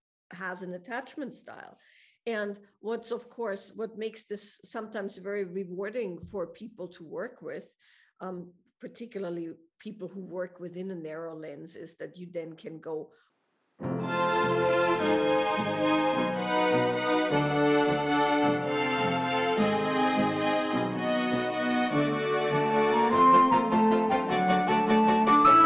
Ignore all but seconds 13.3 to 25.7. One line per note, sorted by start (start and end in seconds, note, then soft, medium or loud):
13.82 14.32 F1 soft
13.82 14.32 F2 soft
13.82 14.38 F2 medium
13.82 15.02 F2 soft
14.02 15.02 C3 soft
14.02 14.61 F4 soft
14.02 14.60 C5 soft
14.02 14.60 A5 soft
14.23 14.80 A4 soft
14.42 14.91 F1 medium
14.42 14.91 F2 soft
14.42 15.02 F5 soft
14.61 15.00 F4 soft
14.61 14.99 C5 soft
14.61 15.77 C5 soft
14.61 15.00 A5 soft
14.81 15.02 A4 soft
15.00 15.49 G#1 medium
15.00 15.49 G#2 soft
15.00 16.19 G#2 soft
15.00 15.19 D#4 soft
15.00 15.19 C5 soft
15.00 15.18 G#5 soft
15.19 16.19 D#3 soft
15.19 15.77 D#4 soft
15.19 15.76 C5 soft
15.19 15.77 G#5 soft
15.39 15.97 G#4 soft
15.58 16.07 G#1 medium
15.58 16.07 G#2 medium
15.58 16.74 D#5 soft
15.78 16.16 D#4 soft
15.78 16.16 C5 soft
15.78 16.18 C5 soft
15.78 16.16 G#5 soft
15.98 16.19 G#4 soft
16.17 16.65 B1 medium
16.17 16.65 B2 medium
16.17 17.33 B2 medium
16.36 18.48 F#3 soft
16.36 16.92 D#4 soft
16.36 16.92 B4 soft
16.36 16.93 F#5 soft
16.56 17.12 F#4 soft
16.74 17.23 B1 medium
16.74 17.22 B2 medium
16.74 17.33 D#5 soft
16.93 17.31 D#4 soft
16.93 17.33 B4 soft
16.93 17.31 B4 soft
16.93 17.30 F#5 soft
17.13 17.69 F#4 soft
17.31 17.80 D2 medium
17.31 17.79 D3 medium
17.31 18.48 D3 medium
17.31 17.49 D4 soft
17.31 17.50 A4 soft
17.31 17.49 F#5 soft
17.50 19.62 A3 soft
17.50 18.06 D4 soft
17.50 18.06 A4 soft
17.50 18.06 F#5 soft
17.70 18.26 F#4 soft
17.89 18.37 D2 medium
17.89 18.37 D3 medium
17.89 18.48 D5 soft
18.07 18.45 D4 soft
18.07 18.45 A4 soft
18.07 19.21 A4 soft
18.07 18.45 F#5 soft
18.27 18.48 F#4 soft
18.46 18.94 F1 medium
18.46 18.93 F2 medium
18.46 19.62 F2 medium
18.65 19.62 C3 soft
18.65 19.21 C4 soft
18.65 19.21 A4 soft
18.65 19.21 F5 soft
18.85 19.40 F4 soft
19.02 19.50 F1 medium
19.02 19.50 F2 medium
19.02 20.16 C5 soft
19.22 19.59 C4 soft
19.22 19.61 A4 soft
19.22 19.59 A4 soft
19.22 19.59 F5 soft
19.41 19.62 F4 soft
19.59 20.07 G#1 medium
19.59 20.07 G#2 medium
19.59 20.76 G#2 medium
19.59 19.77 C4 soft
19.59 19.78 G#4 soft
19.59 19.78 D#5 soft
19.78 20.76 D#3 soft
19.78 20.34 C4 soft
19.78 20.35 G#4 soft
19.78 20.35 D#5 soft
19.99 20.54 D#4 soft
20.16 20.65 G#1 medium
20.16 20.65 G#2 medium
20.16 20.76 C5 soft
20.35 20.73 C4 soft
20.35 20.76 G#4 soft
20.35 20.74 G#4 soft
20.35 20.74 D#5 soft
20.55 21.13 D#4 soft
20.74 21.23 B1 medium
20.74 21.23 B2 medium
20.74 21.95 B2 medium
20.93 23.15 F#3 soft
20.93 21.51 B3 soft
20.93 21.50 F#4 soft
20.93 21.51 D#5 soft
21.14 21.71 D#4 soft
21.32 21.82 B1 medium
21.32 21.83 B2 medium
21.32 21.95 B4 soft
21.51 21.92 B3 soft
21.51 21.90 F#4 soft
21.51 22.33 F#4 soft
21.51 21.92 D#5 soft
21.73 21.95 D#4 soft
21.92 22.43 D2 soft
21.92 22.43 D3 medium
21.92 23.15 D3 soft
21.92 22.10 A3 soft
21.92 22.11 F#4 soft
21.92 22.11 D5 soft
22.11 22.71 A3 soft
22.11 25.48 A3 soft
22.11 22.71 F#4 soft
22.11 22.72 D5 soft
22.34 22.92 F#4 soft
22.52 23.03 D2 soft
22.52 23.03 D3 soft
22.52 22.90 A3 soft
22.52 23.15 D5 soft
22.52 22.90 A5 medium
22.72 23.10 A3 soft
22.72 23.12 F#4 soft
22.72 23.50 A4 soft
22.72 23.12 D5 soft
22.92 23.12 A#3 soft
22.92 23.15 F#4 soft
22.92 23.11 A#5 medium
23.12 23.20 F2 medium
23.12 24.32 F3 medium
23.12 23.20 A3 soft
23.12 23.52 C4 medium
23.12 23.20 F4 soft
23.12 23.20 C5 soft
23.12 23.50 C6 medium
23.32 23.40 F2 soft
23.32 23.40 A3 soft
23.32 23.40 F4 soft
23.32 23.40 C5 soft
23.51 23.59 F2 soft
23.51 23.59 A3 soft
23.51 23.72 A#3 medium
23.51 23.60 F4 soft
23.51 24.67 A4 soft
23.51 23.60 C5 soft
23.51 23.57 A#5 medium
23.70 23.79 F2 soft
23.70 23.79 A3 soft
23.70 24.10 A3 medium
23.70 24.09 C4 soft
23.70 23.80 F4 soft
23.70 23.78 C5 soft
23.70 24.09 A5 medium
23.91 23.99 F2 soft
23.91 23.99 A3 soft
23.91 24.24 D4 soft
23.91 23.99 F4 soft
23.91 23.99 C5 soft
24.09 24.18 F2 soft
24.09 24.30 G3 medium
24.09 24.18 A3 soft
24.09 24.32 C4 soft
24.09 24.19 F4 soft
24.09 24.19 C5 soft
24.09 24.15 G5 medium
24.29 24.38 D2 soft
24.29 24.68 F#3 medium
24.29 25.48 F#3 medium
24.29 24.37 A3 medium
24.29 24.37 F#4 soft
24.29 24.38 D5 soft
24.29 24.70 F#5 medium
24.48 24.57 D2 soft
24.48 24.57 A3 soft
24.48 24.86 D4 soft
24.48 24.56 F#4 soft
24.48 24.58 D5 soft
24.67 24.77 D2 soft
24.67 24.76 A3 soft
24.67 24.87 A3 medium
24.67 24.75 F#4 soft
24.67 25.65 A4 soft
24.67 24.77 D5 soft
24.67 24.88 A5 medium
24.87 24.96 D2 soft
24.87 25.26 A3 medium
24.87 24.97 A3 soft
24.87 25.25 D4 soft
24.87 24.95 F#4 soft
24.87 24.96 D5 soft
24.87 25.26 A5 medium
25.07 25.16 D2 soft
25.07 25.15 A3 soft
25.07 25.40 D#4 soft
25.07 25.15 F#4 soft
25.07 25.15 D5 soft
25.26 25.34 D2 soft
25.26 25.34 A3 soft
25.26 25.34 D4 medium
25.26 25.47 D4 soft
25.26 25.35 F#4 soft
25.26 25.35 D5 soft
25.26 25.46 D6 medium
25.45 25.55 A1 medium
25.45 25.65 A2 medium
25.45 25.54 A3 medium
25.45 25.53 C#4 medium
25.45 25.65 E4 medium
25.45 25.55 C#5 medium
25.45 25.65 E6 medium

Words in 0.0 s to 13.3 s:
has an attachment style and what's, of course, what makes this sometimes very rewarding for people to work with, um, particularly people who work within a narrow lens, is that you then can go,